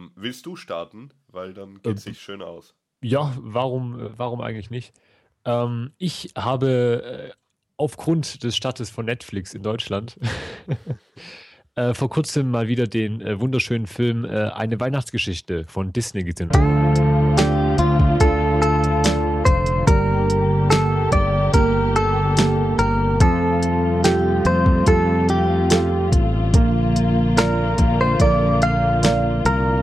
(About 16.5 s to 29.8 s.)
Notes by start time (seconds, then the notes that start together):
Already playing: D3 F3
16.53 D2 D3 F4 A4, kick, closed hi-hat
16.96 closed hi-hat
17.37 D4 F4 G4 A4, snare, closed hi-hat
17.78 D2 F4, closed hi-hat
18.00 kick
18.20 D2 D4 F4 A4, kick, closed hi-hat
18.62 A4, closed hi-hat
18.84 closed hi-hat
19.04 D4 F4 A4, snare, closed hi-hat
19.45 F1 C5, kick, closed hi-hat
19.66 closed hi-hat
19.87 G1 G3 A#3 G4 A#4, kick, closed hi-hat
20.30 closed hi-hat
20.70 A#3 G4 A4, snare, closed hi-hat
21.12 G1 D5, kick, closed hi-hat
21.54 G1 A#3 G4 A#4, kick, closed hi-hat
21.96 A4, closed hi-hat
22.37 A#3 G4, snare, closed hi-hat
22.79 G1 A#4, closed hi-hat
23.20 F2 C3 F3 G3 A3 F4 A4, kick, closed hi-hat
23.63 closed hi-hat
24.04 F4 G4 A4, snare, closed hi-hat
24.45 F2 C5, closed hi-hat
24.66 kick
24.86 F2 F4 G4 A4, kick, closed hi-hat
25.29 G4, closed hi-hat
25.70 F4 G4 A4, snare, closed hi-hat
26.12 A1, kick, closed hi-hat
26.53 A#1 D3 F3 A#3, kick, closed hi-hat
26.96 closed hi-hat
27.37 F4 A#4 D5, snare, closed hi-hat
27.78 A#1, kick, closed hi-hat
28.01 C5
28.20 A#1 F4 A#4 D5, kick, closed hi-hat
28.62 F5, closed hi-hat
29.03 F4 A#4 D5, snare, closed hi-hat
29.45 C2 A#4, closed hi-hat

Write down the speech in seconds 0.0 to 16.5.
Ähm, willst du starten? Weil dann geht es Ähm, sich schön aus. Ja, warum, äh, warum eigentlich nicht? Ähm, ich habe äh, aufgrund des Startes von Netflix in Deutschland äh, vor kurzem mal wieder den äh, wunderschönen Film äh, Eine Weihnachtsgeschichte von Disney gesehen